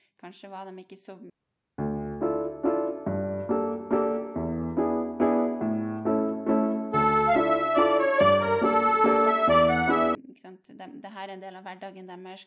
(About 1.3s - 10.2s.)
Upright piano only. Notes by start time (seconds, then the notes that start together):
1.78 D2
2.21 D4 E4 F4 A4
2.63 D4 E4 F4 A4
3.06 G2
3.49 A#3 D4 G4 A4
3.91 A#3 D4 G4 A4
4.36 E2
4.77 B3 D4 E4 G#4
5.20 B3 D4 E4 G#4
5.61 A2
6.05 A3 C#4 E4 A4
6.46 A3 C#4 E4 A4
6.93 D2
7.35 D4 E4 F4 A4
7.76 D4 E4 F4 A4
8.21 G2
8.61 A#3 D4 G4 A4
9.04 A#3 D4 G4 A4
9.47 E2
9.88 B3 D4 E4 G#4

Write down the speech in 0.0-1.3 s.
Kanskje var de ikke så